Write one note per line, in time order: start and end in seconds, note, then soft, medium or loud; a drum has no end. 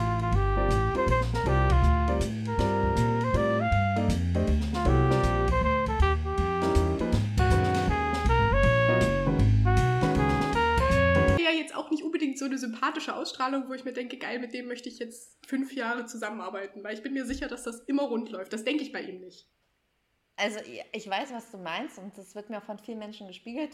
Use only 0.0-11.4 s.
0.00 0.30 A1 medium
0.00 0.19 F4 medium
0.19 0.36 F4 medium
0.19 ride soft
0.31 0.68 G1 medium
0.31 0.96 G4 medium
0.31 ride soft
0.56 0.68 G3 medium
0.56 0.68 C4 medium
0.56 0.68 F4 medium
0.56 0.68 A#4 soft
0.56 0.68 D5 medium
0.68 0.92 A1 medium
0.68 hi-hat pedal soft
0.68 ride medium
0.94 1.06 G3 medium
0.94 1.06 C4 medium
0.94 1.06 F4 medium
0.94 1.07 A#4 medium
0.94 1.06 C5 medium
0.94 1.08 C5 medium
0.94 muted upright bass stroke soft
0.94 ride soft
1.07 1.43 A#1 medium
1.07 1.21 C5 medium
1.07 ride medium
1.21 snare soft
1.33 1.50 A#4 medium
1.33 snare soft
1.44 1.81 C2 medium
1.44 1.67 G3 medium
1.44 1.68 C4 medium
1.44 1.68 F4 medium
1.44 1.68 A#4 medium
1.44 1.68 D5 medium
1.44 ride medium
1.48 1.73 G4 medium
1.70 2.16 F4 medium
1.70 kick medium
1.70 ride medium
1.82 2.19 D2 medium
1.82 hi-hat pedal soft
2.08 2.20 G3 medium
2.08 2.20 C4 medium
2.08 2.20 F4 medium
2.08 2.20 A#4 medium
2.08 2.20 D5 medium
2.08 ride soft
2.20 2.57 A2 medium
2.20 hi-hat pedal medium
2.20 ride medium
2.45 3.25 A#4 medium
2.45 ride soft
2.58 2.95 G2 medium
2.58 3.16 G3 medium
2.58 3.16 C4 medium
2.58 3.16 F4 soft
2.58 3.16 A#4 soft
2.58 3.16 D5 medium
2.58 snare soft
2.58 ride soft
2.83 kick soft
2.96 3.33 A#2 medium
2.96 hi-hat pedal soft
2.96 ride medium
3.21 3.38 C5 medium
3.21 ride soft
3.33 3.70 A2 medium
3.33 3.56 G3 medium
3.33 3.56 C4 soft
3.33 3.56 F4 medium
3.33 3.57 A#4 medium
3.33 3.56 D5 medium
3.33 3.62 D5 medium
3.33 ride medium
3.61 3.98 F5 medium
3.71 4.08 G2 medium
3.71 ride soft
3.96 4.08 A#3 medium
3.96 4.08 D#4 medium
3.96 4.08 A4 medium
3.96 4.08 D5 medium
3.96 4.08 F5 medium
3.96 ride soft
4.08 4.46 F2 medium
4.08 hi-hat pedal soft
4.08 ride medium
4.34 4.47 A3 medium
4.34 4.47 D4 medium
4.34 4.47 G4 medium
4.34 4.47 C5 medium
4.34 4.47 D#5 medium
4.34 ride soft
4.47 4.85 D2 medium
4.47 ride soft
4.60 snare soft
4.73 4.89 F4 medium
4.73 snare soft
4.85 5.22 C2 medium
4.85 5.08 F#3 medium
4.85 5.08 B3 medium
4.85 5.08 E4 medium
4.85 5.49 G4 medium
4.85 5.08 A4 medium
4.85 5.08 C#5 medium
4.85 ride medium
5.10 5.43 G3 medium
5.10 5.43 C4 medium
5.10 5.43 F4 medium
5.10 5.43 A#4 medium
5.10 5.43 D5 medium
5.10 snare soft
5.23 5.60 A#1 medium
5.23 hi-hat pedal medium
5.23 ride medium
5.48 5.62 C5 medium
5.48 kick medium
5.48 ride medium
5.61 5.98 D2 medium
5.61 5.86 C5 medium
5.86 6.00 A4 medium
5.86 kick soft
5.86 ride soft
5.99 6.36 D#2 medium
5.99 6.12 G4 medium
5.99 ride medium
6.26 6.96 G4 medium
6.37 6.74 F2 medium
6.37 ride medium
6.61 6.97 G3 medium
6.61 6.97 C#4 medium
6.61 6.97 D#4 medium
6.61 6.97 E4 medium
6.61 6.97 A#4 medium
6.61 snare soft
6.61 ride soft
6.75 6.98 E2 medium
6.75 hi-hat pedal medium
6.75 ride medium
6.99 7.12 F3 medium
6.99 7.12 A#3 medium
6.99 7.12 D#4 medium
6.99 7.12 G#4 medium
6.99 7.12 B4 medium
6.99 muted upright bass stroke soft
6.99 ride soft
7.12 7.49 G#2 medium
7.12 snare soft
7.12 ride medium
7.37 7.86 F#4 medium
7.37 kick medium
7.37 crash medium
7.50 7.87 F#2 medium
7.50 8.08 D#3 medium
7.50 8.08 G#3 medium
7.50 8.09 C#4 soft
7.50 8.08 F#4 medium
7.50 8.09 B4 medium
7.50 hi-hat pedal medium
7.63 snare soft
7.74 snare soft
7.74 ride medium
7.87 8.24 D#2 medium
7.87 8.24 G#4 medium
8.13 snare medium
8.25 8.38 B1 medium
8.25 ride medium
8.29 8.54 A#4 loud
8.38 8.50 G#1 medium
8.51 8.63 F#1 medium
8.51 9.27 C#5 loud
8.63 9.00 A#1 medium
8.63 ride medium
8.88 9.00 F#3 medium
8.88 9.00 B3 medium
8.88 9.01 F4 medium
8.88 9.01 A#4 medium
8.88 9.01 D#5 medium
9.01 9.38 F#1 medium
9.01 hi-hat pedal medium
9.01 ride medium
9.26 9.38 D#3 medium
9.26 9.38 G#3 medium
9.26 9.38 C#4 medium
9.26 9.38 F#4 medium
9.26 9.39 B4 medium
9.39 9.76 G#1 medium
9.39 ride medium
9.66 10.13 F#4 medium
9.77 10.00 B1 medium
9.77 hi-hat pedal medium
9.77 ride medium
10.01 10.50 D#3 medium
10.01 10.50 G#3 medium
10.01 10.50 C#4 medium
10.01 10.50 F#4 medium
10.01 10.51 B4 medium
10.01 muted upright bass stroke soft
10.01 snare soft
10.01 ride soft
10.15 10.38 C#2 medium
10.15 10.52 G#4 medium
10.15 ride medium
10.28 snare soft
10.39 muted upright bass stroke soft
10.39 snare soft
10.52 10.89 D#2 medium
10.52 10.77 A#4 loud
10.52 ride medium
10.77 11.38 C#5 medium
10.77 kick medium
10.77 crash medium
10.90 11.27 F2 medium
10.90 hi-hat pedal medium
11.15 11.38 D#3 medium
11.15 11.38 G#3 medium
11.15 11.38 C#4 medium
11.15 11.38 F#4 medium
11.15 11.38 B4 medium
11.15 ride soft
11.27 11.38 F#2 medium
11.27 ride medium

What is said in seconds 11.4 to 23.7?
ja jetzt auch nicht unbedingt so eine sympathische Ausstrahlung, wo ich mir denke, geil, mit dem möchte ich jetzt fünf Jahre zusammenarbeiten, weil ich bin mir sicher, dass das immer rund läuft. Das denke ich bei ihm nicht. Also ich weiß, was du meinst und das wird mir auch von vielen Menschen gespiegelt.